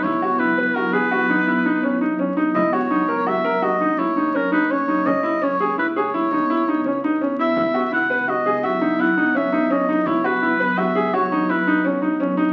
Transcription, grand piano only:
\new Staff \with { instrumentName = "Grand piano" } { \time 7/4 \key e \lydian \tempo 4 = 168 e'8 fis'8 e'8 b'8 fis'8 gis'8 fis'8 dis'8 e'8 dis'8 cis'8 dis'8 cis'8 dis'8 | e'8 fis'8 dis'8 ais'8 fis'8 ais'8 fis'8 dis'8 e'8 dis'8 cis'8 dis'8 cis'8 dis'8 | cis'8 e'8 cis'8 gis'8 e'8 gis'8 e'8 dis'8 e'8 dis'8 cis'8 dis'8 cis'8 e'8 | e'8 fis'8 e'8 b'8 fis'8 gis'8 fis'8 dis'8 e'8 dis'8 cis'8 dis'8 cis'8 dis'8 |
e'8 fis'8 e'8 b'8 fis'8 gis'8 fis'8 dis'8 e'8 dis'8 cis'8 dis'8 cis'8 dis'8 | }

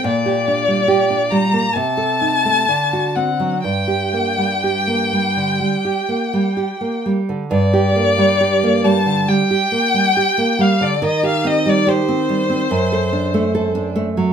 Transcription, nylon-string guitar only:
\new Staff \with { instrumentName = "Nylon-string guitar" } { \time 4/4 \key g \minor \tempo 4 = 68 bes,16 g'16 d'16 g16 g'16 d'16 g16 bes16 c16 a'16 ees'16 a16 d16 fis'16 c'16 fis16 | g,16 g'16 bes16 g16 g'16 bes16 g16 d16 g16 g'16 bes16 g16 g'16 bes16 g16 d16 | g,16 g'16 bes16 g16 g'16 bes16 g16 d16 g16 g'16 bes16 g16 g'16 bes16 g16 d16 | ees16 g'16 c'16 g16 g'16 c'16 g16 c'16 fis,16 a'16 d'16 a16 a'16 d'16 a16 fis16 | }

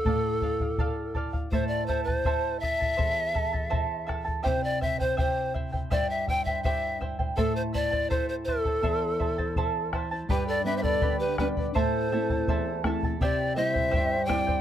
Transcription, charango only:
\new Staff \with { instrumentName = "Charango" } { \time 2/4 \key a \minor \tempo 4 = 82 <a' d'' f''>8 <a' d'' f''>16 <d'' f''>16 <a' d'' f''>8 <a' d'' f''>16 <d'' f''>16 | <e' a' c'' e'' a''>8 <e' a' e'' a''>16 <e' a' a''>16 <e' a' c'' e'' a''>8 <e' a' e'' a''>16 <e' a' a''>16 | <e' a' c'' e'' a''>8 <e' a' e'' a''>16 <e' a' a''>16 <e' a' c'' e'' a''>8 <e' a' e'' a''>16 <e' a' a''>16 | <e' g' c'' e'' g''>8 <e' c'' e'' g''>16 <e' c'' g''>16 <e' g' c'' e'' g''>8 <e' c'' e'' g''>16 <e' c'' g''>16 |
<e' g' c'' e'' g''>8 <e' c'' e'' g''>16 <e' c'' g''>16 <e' g' c'' e'' g''>8 <e' c'' e'' g''>16 <e' c'' g''>16 | <e' a' c'' e'' a''>8 <e' c'' e'' a''>16 <e' c'' a''>16 <e' a' c'' e'' a''>8 <e' c'' e'' a''>16 <e' c'' a''>16 | <e' a' c'' e'' a''>8 <e' c'' e'' a''>16 <e' c'' a''>16 <e' a' c'' e'' a''>8 <e' c'' e'' a''>16 <e' c'' a''>16 | <g' b' d'' g'' b''>8 <b' d'' g'' b''>16 <b' d'' b''>16 <g' b' d'' g'' b''>8 <b' d'' g'' b''>16 <b' d'' b''>16 |
<e' a' c'' e'' a''>8 <e' a' e'' a''>16 <e' a' a''>16 <e' a' c'' e'' a''>8 <e' a' e'' a''>16 <e' a' a''>16 | <e' g' c'' e'' g''>8 <e' c'' e'' g''>16 <e' c'' g''>16 <e' g' c'' e'' g''>8 <e' c'' e'' g''>16 <e' c'' g''>16 | }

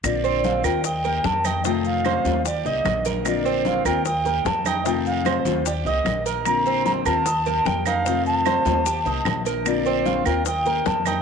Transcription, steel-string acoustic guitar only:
\new Staff \with { instrumentName = "Steel-string acoustic guitar" } { \time 4/4 \key bes \major \tempo 4 = 150 <d bes c' f'>4. <bes c' f'>8 r8 <bes ees' g'>8 <ees bes ees' g'>4 | <c ees a c' f'>4. <ees a c' f'>8 r8 <bes ees' g'>8 <ees bes g'>4 | <d bes c' f'>4. <bes c' f'>8 r8 <bes ees' g'>8 <ees bes ees' g'>4 | <c ees a c' f'>4. <ees a c' f'>8 r8 <bes ees' g'>8 <ees bes ees' g'>4 |
<d bes c' f'>4. <bes c' f'>8 r8 <bes ees' g'>8 <ees bes ees' g'>4 | <c ees a c' f'>4. <ees a c' f'>8 r8 <bes ees' g'>8 <ees bes ees' g'>4 | <d bes c' f'>4. <bes c' f'>8 r8 <bes ees' g'>8 <ees bes ees' g'>4 | }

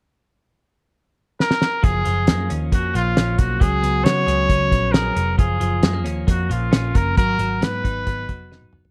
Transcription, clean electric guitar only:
\new Staff \with { instrumentName = "Clean electric guitar" } { \time 4/4 \key fis \major \tempo 4 = 135 r1 | eis8 eis8 ais8 cis'8 ais8 eis8 cis'8 ais8 | fis8 b8 cis'8 gis'8 cis'8 b8 gis'8 cis'8 | eis8 eis8 gis16 ais16 cis'8 ais8 eis8 cis'8 ais8 |
fis8 fis8 b8 dis'8 b8 fis8 dis'8 b8 | }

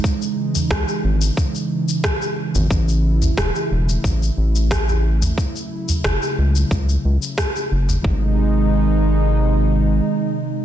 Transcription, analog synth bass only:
\new Staff \with { instrumentName = "Analog synth bass" } { \clef bass \time 4/4 \tempo 4 = 90 r4 cis,16 r16 gis,,8 r4. r16 gis,,16 | a,,4 e,,16 r16 e,,8 a,,8 a,,4. | r4 fis,,16 r16 cis,8 cis,8 cis,16 r8. fis,,8 | gis,,2. r4 | }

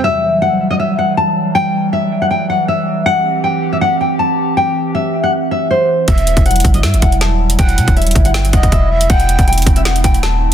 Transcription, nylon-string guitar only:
\new Staff \with { instrumentName = "Nylon-string guitar" } { \time 4/4 \key e \minor \tempo 4 = 159 e''4 fis''8. dis''16 e''8 fis''8 a''4 | g''4 e''8. fis''16 g''8 fis''8 e''4 | fis''4 g''8. e''16 fis''8 g''8 a''4 | g''4 e''8. fis''16 r8 e''8 c''4 |
e''4 fis''8. dis''16 e''8 fis''8 a''4 | g''4 e''8. fis''16 g''8 fis''8 e''4 | fis''4 g''8. e''16 fis''8 g''8 a''4 | }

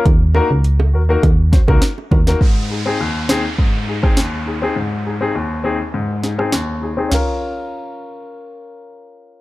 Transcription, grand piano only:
<<
  \new Staff \with { instrumentName = "Grand piano" } { \time 4/4 \key aes \mixolydian \tempo 4 = 102 r8 <bes ees' ges' bes'>16 r8. <ges' bes'>16 <bes ees' ges' bes'>16 r8 <ges' c''>16 <bes ees' ges' bes'>16 r8 <ges' bes'>16 <bes ees' ges' bes'>16 | r8 <ees' aes'>16 <c' ees' aes'>16 r8 <c' ees' aes'>16 r8. <ees' aes'>16 <c' ees' aes'>16 r8 <ees' aes'>16 <c' ees' aes'>16 | r8 <ees' aes'>16 <c' ees' aes'>16 r8 <c' ees' aes'>16 r8. <ees' aes'>16 <c' ees' aes'>16 r8 <ees' aes'>16 <c' ees' aes'>16 | <des' f' bes'>1 | }
  \new Staff \with { instrumentName = "Grand piano" } { \clef bass \time 4/4 \key aes \mixolydian r1 | aes,4 ees,4 aes,4 ees,4 | aes,4 ees,4 aes,4 ees,4 | r1 | }
>>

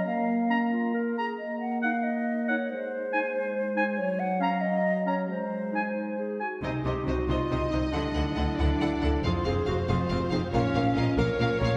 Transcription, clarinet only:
\new Staff \with { instrumentName = "Clarinet" } { \time 6/8 \key aes \mixolydian \tempo 4. = 92 r4 des'16 r16 f'8 bes'8 aes'8 | r4 ees'16 r4 r16 ees'16 r16 | r4 ees'16 r4 r16 ees'16 r16 | r4 des'16 r4 r16 des'16 r16 |
r4 ees'16 r16 ees'8 aes'8 ges'8 | ees'8 g'8 ges'8 f'4 ees'8 | d'2. | f'8 aes'8 ges'8 f'4 ees'8 |
des'4. bes'4 des''8 | }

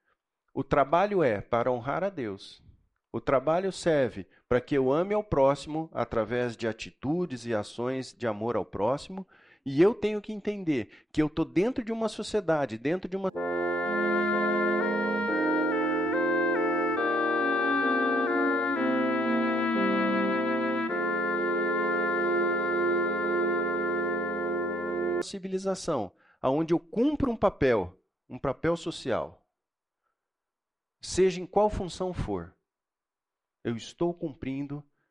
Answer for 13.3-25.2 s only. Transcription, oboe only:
\new Staff \with { instrumentName = "Oboe" } { \time 4/4 \key f \minor \tempo 4 = 61 f'4. bes'4 a'8 c''8 a'8 | g'4. f'8 e'2 | f'1 | }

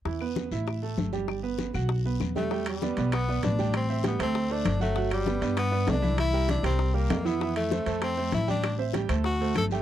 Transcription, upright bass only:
\new Staff \with { instrumentName = "Upright bass" } { \clef bass \time 4/4 \key e \minor \tempo 4 = 196 e,4. a,,4. g,,4~ | g,,4. b,,4. e,4~ | e,4. b,,4. a,,4~ | a,,4. d,4. g,,4~ |
g,,4. g,4. c,4~ | c,4. c,4. f,4~ | f,4. f,4. a,,4~ | a,,4. d,4. g,,4 | }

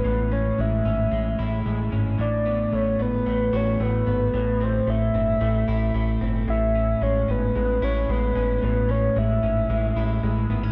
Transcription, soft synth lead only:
\new Staff \with { instrumentName = "Soft synth lead" } { \time 4/4 \key a \major \tempo 4 = 112 b'8 cis''8 e''2~ e''8 r8 | d''4 cis''8 b'8 b'8 cis''8 b'4 | b'8 c''8 e''2~ e''8 r8 | e''4 cis''8 b'8 b'8 cis''8 b'4 |
b'8 cis''8 e''2~ e''8 r8 | }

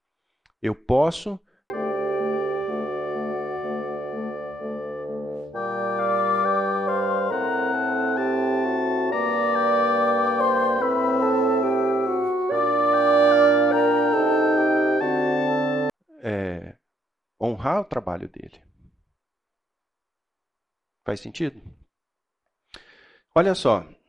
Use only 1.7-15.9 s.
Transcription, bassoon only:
\new Staff \with { instrumentName = "Bassoon" } { \clef bass \time 4/4 \key g \minor \tempo 4 = 67 d,4 d,4 d,4 d,4 | bes,4 g,4 a,2 | g,2 a,4. r8 | bes,2 c4 d4 | }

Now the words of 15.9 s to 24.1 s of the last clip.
é, honrar o trabalho dele. Faz sentido? Olha só,